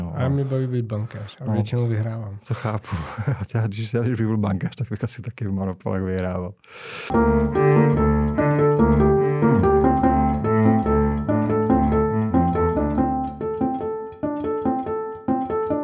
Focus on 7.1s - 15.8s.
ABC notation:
X:1
M:7/4
L:1/8
Q:1/4=144
K:Gdor
V:1 name="Felt piano"
B,2 G B, A2 D A B, G2 B, G C | C2 A C A2 D A C A2 C A D | C2 A C A2 D A C A2 C A D |]
V:2 name="Cello" clef=bass
D,,2 D,2 D,,2 D, z D,,2 D,2 D,,2 | D,,2 A,,2 D,,2 A,, z D,,2 A,, F,, E,, D,, | z12 z2 |]